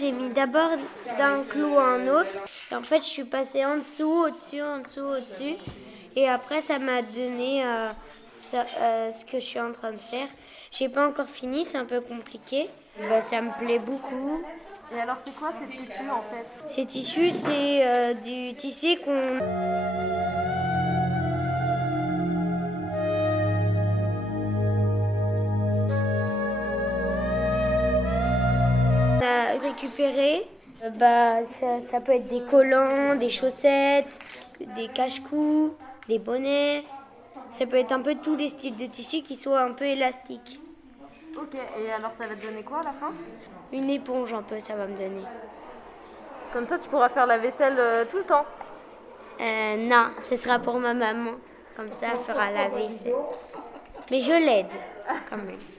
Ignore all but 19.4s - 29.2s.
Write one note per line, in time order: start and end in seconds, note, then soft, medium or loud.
19.40 22.82 F1 medium
19.40 27.66 G#5 medium
19.44 22.87 F3 medium
19.44 20.33 F5 medium
19.92 24.24 D#4 medium
20.33 20.48 F5 medium
20.48 21.13 F#5 medium
20.96 26.29 G#4 medium
20.96 29.20 D#5 medium
21.13 21.22 F#5 medium
21.21 21.36 E5 medium
21.36 22.47 F5 medium
22.85 26.25 G#1 medium
22.85 26.29 G#3 medium
22.90 23.70 D#5 loud
23.12 29.20 A#4 medium
25.89 27.19 C#5 medium
26.31 29.20 B1 medium
26.31 29.20 B2 medium
27.11 29.20 B3 medium
27.17 28.02 D#5 medium
27.58 29.20 C#5 medium
28.03 28.18 E5 loud
28.18 28.91 F5 loud
28.90 29.20 D#5 medium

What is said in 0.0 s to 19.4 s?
J'ai mis d'abord d'un clou à un autre. Et en fait, je suis passée en dessous, au-dessus, en dessous, au-dessus. Et après, ça m'a donné euh, ça- euh, ce que je suis en train de faire. J'ai pas encore fini, c'est un peu compliqué. Bah, ça me plaît beaucoup. Et alors, c'est quoi ces tissus en fait Ces tissus, c'est euh, du tissu qu'on